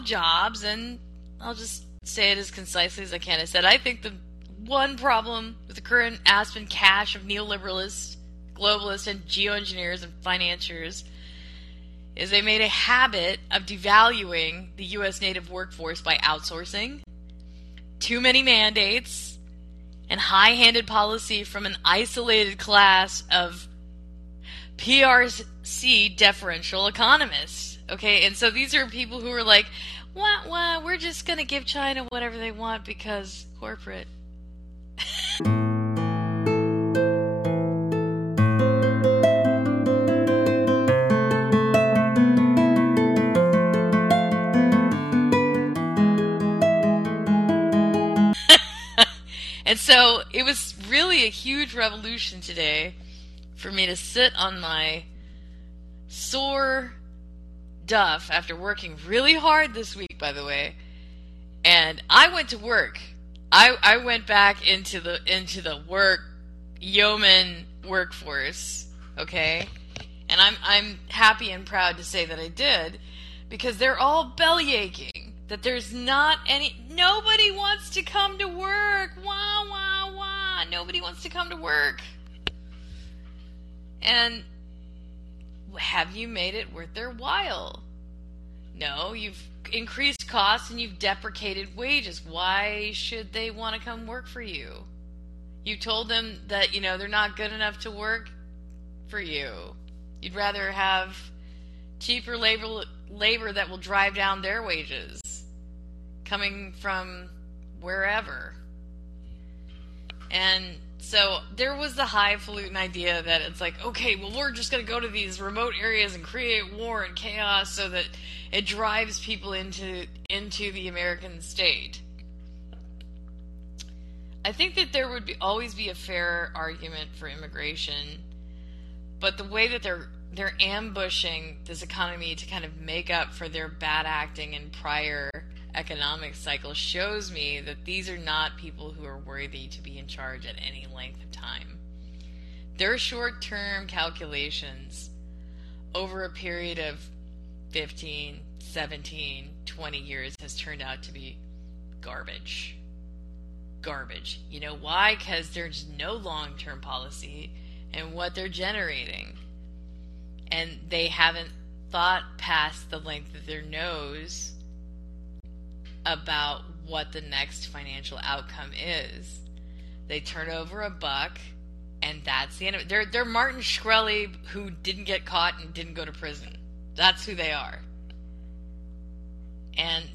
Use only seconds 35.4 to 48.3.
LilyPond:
\new Staff \with { instrumentName = "Nylon-string guitar" } { \time 3/4 \key a \minor \tempo 4 = 71 << { r4. c''4 r8 | r4 e''8 r4. | r4 e''8 r4. | r4 f''8 r4 b'8 |
r4 e''8 r4. | } \\ { a,8 e8 a'4 e8 a'8 | a,16 c'16 c''16 c'8 c'16 d'16 c'16 e'16 c'16 c''16 c'16 | c16 a16 a'16 a8 a16 b16 a16 e'16 a16 a'16 a16 | f16 a16 a'16 a8 a16 b16 a16 d16 b8 b16 |
e16 gis16 gis'16 gis8 gis16 a16 gis16 e'16 gis16 gis'16 gis16 | } >> }